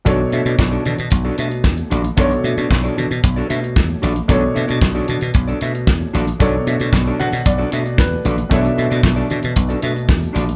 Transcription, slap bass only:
\new Staff \with { instrumentName = "Slap bass" } { \clef bass \time 4/4 \key b \minor \tempo 4 = 114 b,,8 b,16 b,16 b,,8 b,16 b,16 b,,8 b,8 e,8 ais,,8 | b,,8 b,16 b,16 b,,8 b,16 b,16 b,,8 b,8 e,8 ais,,8 | b,,8 b,16 b,16 b,,8 b,16 b,16 b,,8 b,8 e,8 ais,,8 | b,,8 b,16 b,16 b,,8 b,16 b,16 b,,8 b,8 e,8 ais,,8 |
b,,8 b,16 b,16 b,,8 b,16 b,16 b,,8 b,8 e,8 ais,,8 | }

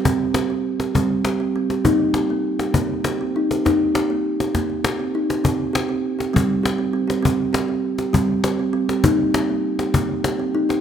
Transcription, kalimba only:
\new Staff \with { instrumentName = "Kalimba" } { \time 6/8 \key c \minor \tempo 4. = 67 << { r8 g'16 c'8 g'16 c'8 g'16 c'8 g'16 | bes8 g'16 bes8 g'16 r8 g'16 c'8 g'16 | bes8 g'16 bes8 g'16 r8 g'16 c'8 g'16 | c'8 g'16 c'8 g'16 c'8 g'16 c'8 g'16 |
c'8 g'16 c'8 g'16 c'8 g'16 c'8 g'16 | bes8 g'16 bes8 g'16 r8 g'16 c'8 g'16 | } \\ { c'4. g4 c'8 | ees'4. bes4 ees'8 | ees'4. bes4 ees'8 | r4. g4 c'8 |
r4. g4 c'8 | ees'4. bes4 ees'8 | } >> }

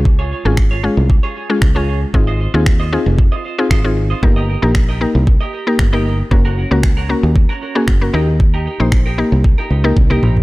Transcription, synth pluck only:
\new Staff \with { instrumentName = "Synth pluck" } { \time 4/4 \key ees \mixolydian \tempo 4 = 115 <aes des' f' aes'>8 r16 <aes des' f' aes'>8 r16 <aes des' f' aes'>4 r16 <aes des' f' aes'>16 r16 <aes des' f' aes'>8 r16 | <c' ees' f' aes'>8 r16 <c' ees' f' aes'>8 r16 <c' ees' f' aes'>4 r16 <c' ees' f' aes'>16 r16 <c' ees' f' aes'>8 r16 | <bes ees' g' bes'>8 r16 <bes ees' g' bes'>8 r16 <bes ees' g' bes'>4 r16 <bes ees' g' bes'>16 r16 <bes ees' g' bes'>8 r16 | <bes des' ges' bes'>8 r16 <bes des' ges' bes'>8 r16 <bes des' ges' bes'>4 r16 <bes des' ges' aes'>16 r16 <bes des' ges' bes'>16 <bes ees' g' bes'>8~ |
<bes ees' g' bes'>8 r16 <bes ees' g' c''>8 r16 <bes ees' g' bes'>4 r16 <bes ees' g' bes'>16 r16 <bes ees' g' bes'>8 r16 | }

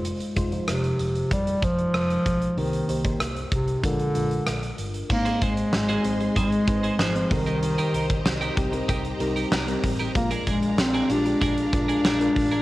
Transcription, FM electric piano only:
<<
  \new Staff \with { instrumentName = "FM electric piano" } { \time 4/4 \key aes \lydian \tempo 4 = 95 <aes ees' f' c''>8 <aes ees' f' c''>16 <f ees' f' c''>2 r4 r16 | <bes ees' g' c''>8 <bes ees' g' c''>16 <bes ees' g' c''>4~ <bes ees' g' c''>16 <aes d' f' bes'>8 <aes d' f' bes'>4. | <aes c' ees' c''>4. <aes c' ees' c''>16 <aes c' ees' c''>8. <aes c' ees' ces'' c''>8. <aes c' ees' c''>16 <g c' ees' a' bes'>8~ | <g c' ees' a' bes'>4. <g c' ees' g'>16 <g c' ees' bes'>8. <g c' ees' bes'>8. <g c' ees' bes'>8. |
<aes d' f' bes'>4. <aes d' f' g'>16 <aes d' f' g'>8. <aes d' f' bes'>8. <aes d' f' bes'>8. | }
  \new Staff \with { instrumentName = "FM electric piano" } { \clef bass \time 4/4 \key aes \lydian r1 | c4. r8 bes,4. r8 | aes,4. r2 c8~ | c4 r2. |
bes,4. r2 r8 | }
>>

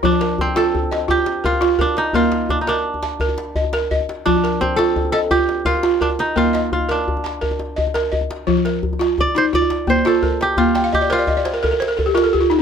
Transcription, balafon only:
\new Staff \with { instrumentName = "Balafon" } { \time 12/8 \key f \mixolydian \tempo 4. = 114 << { <f' bes'>8 bes'4. r8 ees''4. bes'4 bes'4 | bes'4. r4 a''4. ees''4 ees''4 | f'8 bes'4. r8 ees''4. bes'4 bes'4 | bes'8 ees''4. r8 a''4. ees''4 ees''4 |
f'8 bes'4. r8 ees'4. bes4 bes'4~ | bes'8 g''16 f''16 ees''16 d''16 c''16 d''16 ees''16 d''16 c''16 bes'16 a'16 bes'16 c''16 bes'16 a'16 g'16 f'16 a'16 g'16 f'16 ees'8 | } \\ { f4 r8 f'4 r8 f'4 r8 f'4 r8 | bes4 r8 bes'4 r8 bes'4 r8 bes'4 r8 | f4 r8 f'4 r8 f'4 r8 f'4 r8 | bes4 r8 bes'4 r8 bes'4 r8 bes'4 r8 |
f4 r8 f'4 r8 f'4 r8 f'4 r8 | bes4 r8 bes'4 r8 bes'4 r8 bes'4 r8 | } >> }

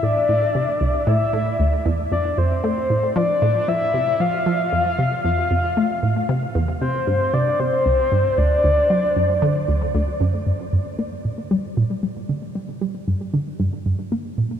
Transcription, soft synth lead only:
\new Staff \with { instrumentName = "Soft synth lead" } { \time 4/4 \key d \minor \tempo 4 = 115 d''2 e''4. r8 | d''8 c''8 c''4 d''4 e''4 | f''2 f''4. r8 | r4 c''4 d''8 c''4. |
d''2. r4 | \key g \minor r1 | r1 | }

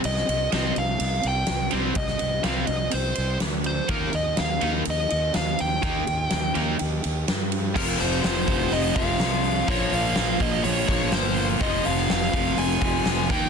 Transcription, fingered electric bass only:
\new Staff \with { instrumentName = "Fingered electric bass" } { \clef bass \time 4/4 \key c \phrygian \tempo 4 = 124 c,8 c,8 c,8 c,8 c,8 c,8 c,8 c,8 | c,8 c,8 c,8 c,8 c,8 c,8 d,4 | ees,8 ees,8 ees,8 ees,8 ees,8 ees,8 ees,8 ees,8 | ees,8 ees,8 ees,8 ees,8 ees,8 ees,8 g,4 |
f,,8 f,,8 f,,8 f,,8 f,,8 f,,8 c,4 | bes,,8 bes,,8 bes,,8 bes,,8 bes,,8 bes,,8 g,,4 | f,,8 f,,8 f,,8 f,,8 f,,8 f,,8 f,,8 ees,8 | }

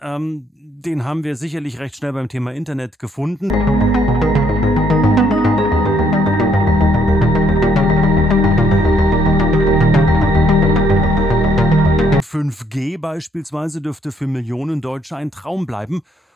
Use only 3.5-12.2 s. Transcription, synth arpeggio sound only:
\new Staff \with { instrumentName = "Synth arpeggio sound" } { \clef bass \time 4/4 \key dis \phrygian \tempo 4 = 110 gis,16 cis16 gis,16 b16 b,16 dis16 cis16 gis,16 gis,16 dis16 dis16 gis,16 b16 gis16 gis,16 gis,16 | dis,16 g,16 dis,16 g16 g,16 ais,16 g,16 dis,16 dis,16 ais,16 dis,16 ais,16 dis16 dis,16 ais,16 cis16 | dis,16 g,16 dis,16 g16 g,16 ais,16 g,16 dis,16 dis,16 ais,16 dis,16 ais,16 dis16 dis,16 ais,16 cis16 | dis,16 g,16 dis,16 g16 g,16 ais,16 g,16 dis,16 dis,16 ais,16 dis,16 ais,16 dis16 dis,16 ais,16 cis16 | }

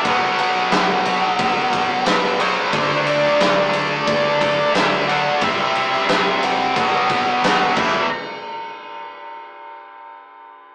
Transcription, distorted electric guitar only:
\new Staff \with { instrumentName = "Distorted electric guitar" } { \clef bass \time 4/4 \key b \phrygian \tempo 4 = 89 <b, fis b>2.~ <b, fis b>8 <b, fis b>8 | <d a d'>2.~ <d a d'>8 <d a d'>8 | <c g c'>2 <b, fis b>4. <e, b, e>8 | r1 | }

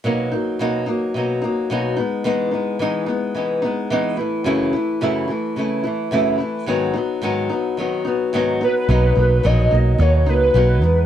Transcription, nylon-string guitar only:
\new Staff \with { instrumentName = "Nylon-string guitar" } { \time 4/4 \key b \major \tempo 4 = 108 <b, fis ais dis'>8 <fis ais dis'>8 <b, fis ais dis'>8 <fis ais dis'>8 <b, fis ais dis'>8 <fis ais dis'>8 <b, fis ais dis'>8 <gis b dis'>8 | <e gis b dis'>8 <gis b dis'>8 <e gis b dis'>8 <gis b dis'>8 <e gis b dis'>8 <gis b dis'>8 <e gis b dis'>8 <e a e'>8 | <fis, cis e a e'>8 <e a e'>8 <fis, cis e a e'>8 <e a e'>8 <cis e a e'>8 <e a e'>8 <fis, cis e a e'>8 <e a e'>8 | <gis, dis fis b dis'>8 <fis b dis'>8 <gis, dis fis b dis'>8 <fis b dis'>8 <dis fis b dis'>8 <fis b dis'>8 <gis, dis fis b dis'>8 <fis b dis'>8 |
<b, fis ais dis'>8 <fis ais dis'>8 <b, fis ais dis'>8 <fis ais dis'>8 <b, fis ais dis'>8 <fis ais dis'>8 <b, fis ais dis'>8 <gis b dis'>8 | }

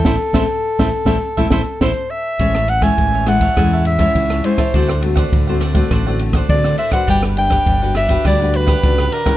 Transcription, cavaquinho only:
\new Staff \with { instrumentName = "Cavaquinho" } { \time 4/4 \key a \minor \tempo 4 = 102 <a' c'' e''>16 r16 <a' c'' e''>16 r8 <a' c'' e''>16 r16 <a' c'' e''>16 r16 <a' c'' e''>16 <a' c'' e''>16 r16 <a' c'' e''>16 r8. | \key a \major <gis' cis'' e'' a''>16 <cis'' e'' a''>16 r16 <cis'' e'' a''>8 <cis'' e'' a''>16 <gis' cis'' e'' a''>16 <cis'' e'' a''>16 <gis' cis'' e'' a''>16 <cis'' e'' a''>16 r16 <cis'' e'' a''>8 <cis'' e'' a''>16 <gis' cis'' e'' a''>16 <cis'' e'' a''>16 | <d' c'' d'' fis''>16 <c'' d'' fis''>16 r16 <c'' d'' fis''>8 <c'' d'' fis''>16 <d' c'' d'' fis''>16 <c'' d'' fis''>16 <d' c'' d'' fis''>16 <c'' d'' fis''>16 r16 <c'' d'' fis''>8 <c'' d'' fis''>16 <d' c'' d'' fis''>16 <c'' d'' fis''>16 | <d' g' b' fis''>16 <g' b' fis''>16 r16 <g' b' fis''>8 <g' b' fis''>16 <d' g' b' fis''>16 <g' b' fis''>16 <d' g' b' fis''>16 <g' b' fis''>16 r16 <g' b' fis''>8 <g' b' fis''>16 <d' g' b' fis''>16 <g' b' fis''>16 | }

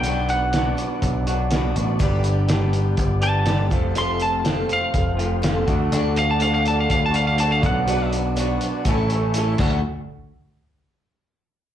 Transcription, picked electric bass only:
\new Staff \with { instrumentName = "Picked electric bass" } { \clef bass \time 4/4 \key b \minor \tempo 4 = 122 b,,4. r8 b,,4. a,,8 | g,,2 g,,4. f,,8~ | f,,4. r8 f,,4. d,8 | d,2 d,4. b,,8~ |
b,,4. r8 a,,4. d,8 | r1 | }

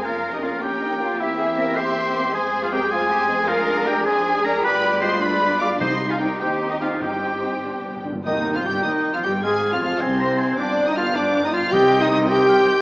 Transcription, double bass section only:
\new Staff \with { instrumentName = "Double bass section" } { \clef bass \time 6/8 \key f \minor \tempo 4. = 104 f,2. | e,2. | f,2.~ | \key c \minor f,2. |
g,,2. | c,4. ees,4. | g,2~ g,8 r8 | ees,8. r16 g,,8 ees,8. r16 g,,8 |
aes,,8. r16 f,,8 c,4. | g,,2. | c,2. | }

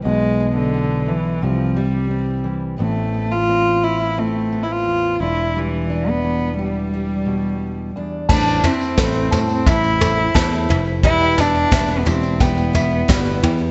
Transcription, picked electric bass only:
\new Staff \with { instrumentName = "Picked electric bass" } { \clef bass \time 4/4 \key a \minor \tempo 4 = 87 b,,2 c,2 | a,,2.~ a,,8 e,,8~ | e,,2.~ e,,8 r8 | a,,8 r8 a,,8 a,8 a,,4 e,8 f,,8 |
e,,4 e,,8 e,,8 e,,4 g,,8 e,8 | }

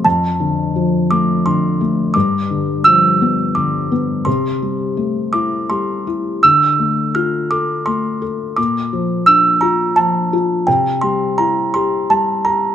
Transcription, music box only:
\new Staff \with { instrumentName = "Music box" } { \time 3/4 \key c \mixolydian \tempo 4 = 85 a''4. d'''8 c'''4 | d'''4 e'''4 d'''4 | c'''4. d'''8 c'''4 | e'''4 f'''8 d'''8 c'''4 |
d'''4 e'''8 bes''8 a''4 | g''8 c'''8 bes''8 c'''8 a''8 bes''8 | }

